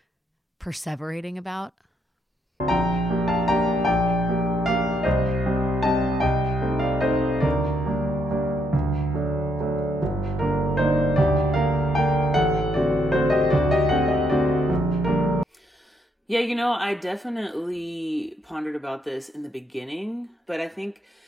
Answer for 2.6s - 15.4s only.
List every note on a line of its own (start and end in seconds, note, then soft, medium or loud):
2.60 2.74 D2 medium
2.60 2.74 C4 soft
2.60 2.74 D4 soft
2.60 2.74 F#4 medium
2.60 2.74 A5 medium
2.60 2.74 C6 loud
2.68 3.08 A#1 medium
2.68 3.24 G5 medium
2.68 3.27 A#5 medium
3.10 3.45 A#3 soft
3.10 3.45 D4 soft
3.10 3.45 G4 soft
3.28 3.47 F5 medium
3.28 3.48 A5 medium
3.48 3.84 A#3 soft
3.48 3.84 D4 soft
3.48 3.85 G4 soft
3.48 3.83 G5 medium
3.48 3.87 A#5 medium
3.85 4.26 A#1 medium
3.85 4.62 D5 medium
3.85 4.65 G5 medium
4.29 4.64 A#3 soft
4.29 4.64 D4 soft
4.29 4.64 G4 soft
4.66 5.03 A#3 soft
4.66 5.03 D4 soft
4.66 5.03 G4 medium
4.66 5.03 D5 medium
4.66 5.05 F5 medium
5.03 5.44 C2 medium
5.03 5.80 C5 medium
5.03 5.82 D#5 medium
5.45 5.81 G3 soft
5.45 5.81 C4 soft
5.45 5.81 G4 soft
5.83 6.19 G3 soft
5.83 6.20 C4 soft
5.83 6.20 G4 medium
5.83 6.20 D#5 medium
5.83 6.22 A5 medium
6.20 6.60 C2 medium
6.20 6.77 D#5 medium
6.20 6.81 G5 medium
6.62 6.99 A3 soft
6.62 6.99 C4 soft
6.62 7.00 D#4 soft
6.79 7.01 D5 medium
6.79 7.02 F5 medium
7.01 7.40 A3 soft
7.01 7.40 C4 soft
7.01 7.41 D#4 soft
7.01 7.41 C5 medium
7.01 7.43 D#5 medium
7.40 7.85 D2 medium
7.40 9.74 A#4 medium
7.40 9.78 D5 medium
7.86 8.26 G3 soft
7.86 8.26 A#3 soft
7.86 8.27 D4 soft
8.31 8.69 G3 soft
8.31 8.69 A#3 soft
8.31 8.69 D4 soft
8.73 9.13 D2 medium
9.14 9.54 F#3 soft
9.14 9.55 A3 soft
9.14 9.55 D4 soft
9.60 9.97 F#3 soft
9.60 9.98 A3 soft
9.60 9.98 D4 soft
10.02 10.39 G1 medium
10.39 10.76 D3 soft
10.39 10.76 A#3 soft
10.39 10.77 D4 soft
10.39 10.79 A#4 medium
10.77 11.14 D3 soft
10.77 11.14 A#3 soft
10.77 11.14 D4 soft
10.77 11.15 D#4 medium
10.77 11.17 C5 medium
11.16 11.55 D2 medium
11.16 11.53 G4 medium
11.16 11.55 D5 medium
11.54 11.92 D3 soft
11.54 11.93 A#3 soft
11.54 11.93 D4 soft
11.54 11.93 A#4 medium
11.54 11.95 F5 medium
11.95 12.32 D3 soft
11.95 12.33 A#3 soft
11.95 12.33 D4 soft
11.95 12.33 A#4 medium
11.95 12.35 G5 medium
12.34 12.73 A1 medium
12.34 12.71 A4 medium
12.34 12.74 F#5 loud
12.74 13.10 D3 soft
12.74 13.11 A3 soft
12.74 13.11 C4 soft
12.74 13.11 F#4 medium
12.74 13.13 D5 medium
13.12 13.49 D3 soft
13.12 13.49 A3 soft
13.12 13.49 C4 medium
13.12 13.31 F#4 medium
13.12 13.32 C5 medium
13.30 13.50 G4 medium
13.30 13.51 D#5 medium
13.50 13.90 D2 medium
13.50 13.70 F#4 medium
13.50 13.70 D5 medium
13.71 13.90 G4 medium
13.71 13.91 D#5 medium
13.89 14.27 D3 soft
13.89 14.27 A3 soft
13.89 14.27 C4 soft
13.89 14.09 A4 medium
13.89 14.10 F#5 medium
14.08 14.29 G4 medium
14.08 14.29 D#5 medium
14.30 14.66 D3 soft
14.30 14.66 A3 medium
14.30 14.66 C4 medium
14.30 14.67 F#4 medium
14.30 14.69 D5 medium
14.69 15.07 A#1 medium
15.04 15.43 D3 soft
15.04 15.43 G3 soft
15.04 15.43 A#3 soft
15.04 15.43 D4 medium
15.04 15.43 A#4 medium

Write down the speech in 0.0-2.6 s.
perseverating about?